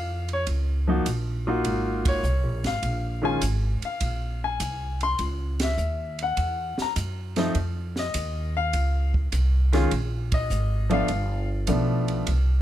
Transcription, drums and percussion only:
0.29 ride soft
0.47 kick soft
0.47 ride medium
1.06 kick soft
1.06 hi-hat pedal medium
1.06 ride medium
1.64 kick soft
1.64 ride medium
2.05 kick medium
2.05 ride medium
2.23 hi-hat pedal medium
2.64 snare soft
2.64 ride soft
2.83 kick soft
2.83 ride medium
3.41 kick soft
3.41 hi-hat pedal medium
3.41 ride medium
3.82 ride soft
4.00 kick soft
4.00 ride medium
4.60 kick soft
4.60 hi-hat pedal medium
4.60 ride medium
5.01 ride soft
5.19 kick soft
5.19 ride medium
5.60 snare medium
5.60 ride medium
5.77 hi-hat pedal soft
6.19 ride soft
6.37 kick soft
6.37 ride medium
6.78 snare soft
6.96 kick soft
6.96 hi-hat pedal medium
6.96 ride medium
7.36 snare soft
7.36 ride soft
7.55 kick soft
7.55 ride medium
7.96 snare soft
8.14 kick soft
8.14 hi-hat pedal soft
8.14 ride medium
8.73 kick soft
8.73 ride medium
9.14 kick medium
9.32 kick soft
9.32 hi-hat pedal soft
9.32 ride medium
9.73 snare soft
9.73 ride soft
9.91 kick soft
9.91 ride medium
10.32 kick medium
10.32 ride medium
10.50 hi-hat pedal medium
10.90 ride soft
11.08 kick soft
11.08 ride medium
11.67 kick soft
11.67 hi-hat pedal soft
11.67 ride medium
12.08 ride soft
12.27 kick soft
12.27 ride medium

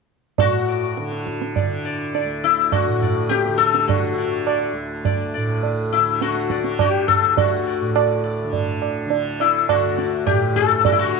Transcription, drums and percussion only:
0.38 tabla tin medium
0.38 tabla ge medium
0.97 tabla te medium
1.12 tabla te soft
1.27 tabla ke medium
1.42 tabla te medium
1.56 tabla tin medium
1.56 tabla ge medium
2.15 tabla tin medium
2.72 tabla na medium
2.72 tabla ge medium
3.02 tabla ge soft
3.31 tabla te medium
3.45 tabla te medium
3.60 tabla ke soft
3.75 tabla te medium
3.89 tabla tin medium
3.89 tabla ge medium
4.47 tabla na medium
5.05 tabla tin medium
5.05 tabla ge medium
5.63 tabla tin medium
6.21 tabla te medium
6.35 tabla te soft
6.50 tabla ke medium
6.64 tabla te medium
6.79 tabla na medium
6.79 tabla ge medium
7.08 tabla ge soft
7.37 tabla tin medium
7.37 tabla ge medium
7.96 tabla na medium
8.53 tabla tin medium
8.53 tabla ge medium
8.82 tabla na soft
9.10 tabla tin medium
9.40 tabla na medium
9.69 tabla na medium
9.69 tabla ge medium
9.98 tabla te medium
10.27 tabla na medium
10.27 tabla ge medium
10.56 tabla ge soft
10.85 tabla tin loud
10.85 tabla ge medium

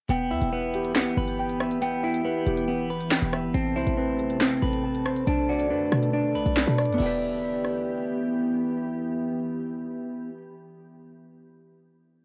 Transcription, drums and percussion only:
0.09 closed hi-hat medium
0.42 closed hi-hat medium
0.74 closed hi-hat medium
0.85 closed hi-hat medium
0.96 snare loud
0.96 clap medium
1.28 closed hi-hat medium
1.50 closed hi-hat medium
1.60 cross-stick loud
1.71 closed hi-hat medium
1.82 closed hi-hat medium
2.14 closed hi-hat medium
2.47 closed hi-hat medium
2.57 closed hi-hat medium
3.01 closed hi-hat medium
3.11 snare loud
3.11 clap loud
3.33 cross-stick loud
3.33 closed hi-hat medium
3.55 closed hi-hat medium
3.87 closed hi-hat medium
4.19 closed hi-hat medium
4.30 closed hi-hat medium
4.41 snare loud
4.41 clap medium
4.73 closed hi-hat medium
4.95 closed hi-hat medium
5.06 cross-stick loud
5.16 closed hi-hat medium
5.27 closed hi-hat medium
5.60 closed hi-hat medium
5.92 cross-stick loud
5.92 closed hi-hat medium
6.03 closed hi-hat medium
6.46 closed hi-hat medium
6.57 snare loud
6.57 clap loud
6.78 cross-stick medium
6.78 closed hi-hat medium
6.78 open hi-hat medium
6.86 closed hi-hat medium
6.93 closed hi-hat medium
7.00 crash medium
7.65 cross-stick medium

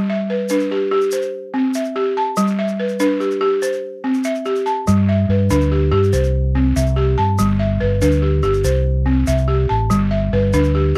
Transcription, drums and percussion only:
0.49 shaker medium
0.60 shaker soft
1.01 shaker soft
1.11 shaker medium
1.22 shaker soft
1.74 shaker medium
1.85 shaker soft
2.37 shaker medium
2.47 shaker soft
2.68 shaker soft
2.89 shaker soft
3.00 shaker medium
3.21 shaker soft
3.31 shaker soft
3.62 shaker medium
3.73 shaker soft
4.14 shaker soft
4.24 shaker soft
4.35 shaker soft
4.45 shaker soft
4.56 shaker soft
4.66 shaker soft
4.88 shaker medium
5.50 shaker medium
5.61 shaker soft
6.04 shaker soft
6.13 shaker medium
6.24 shaker soft
6.77 shaker medium
6.87 shaker soft
7.39 shaker medium
8.02 shaker medium
8.12 shaker soft
8.43 shaker soft
8.54 shaker soft
8.64 shaker medium
9.27 shaker medium
9.38 shaker soft
9.91 shaker medium
10.53 shaker medium
10.64 shaker soft

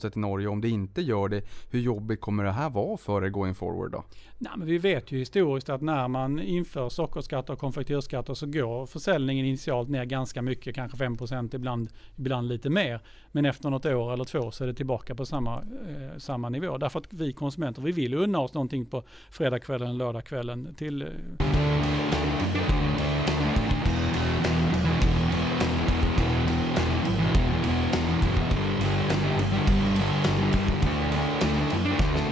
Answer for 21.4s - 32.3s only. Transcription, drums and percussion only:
21.54 kick medium
21.54 ride loud
21.83 ride medium
22.12 snare loud
22.12 ride loud
22.40 ride medium
22.69 kick loud
22.69 ride loud
22.98 ride medium
23.27 snare loud
23.27 ride loud
23.56 kick loud
23.56 ride medium
23.71 kick medium
23.86 kick medium
23.86 crash loud
24.14 ride medium
24.44 snare loud
24.44 ride loud
24.74 ride medium
25.02 kick loud
25.02 ride loud
25.32 ride medium
25.60 snare loud
25.60 ride loud
25.88 kick medium
25.88 ride medium
26.03 kick medium
26.18 kick loud
26.18 ride loud
26.48 ride medium
26.76 snare loud
26.76 ride loud
27.05 ride medium
27.35 kick loud
27.35 ride loud
27.64 ride medium
27.93 snare loud
27.93 ride loud
28.22 kick loud
28.22 ride medium
28.37 kick medium
28.51 kick medium
28.51 ride loud
28.81 ride medium
29.09 snare loud
29.09 ride loud
29.39 ride medium
29.67 kick loud
29.67 ride loud
29.96 ride medium
30.24 snare loud
30.24 ride loud
30.53 kick medium
30.53 ride medium
30.68 kick medium
30.82 kick medium
30.82 ride loud
31.12 ride medium
31.41 snare loud
31.41 ride loud
31.70 ride medium
31.99 kick loud
31.99 snare medium
32.16 snare medium

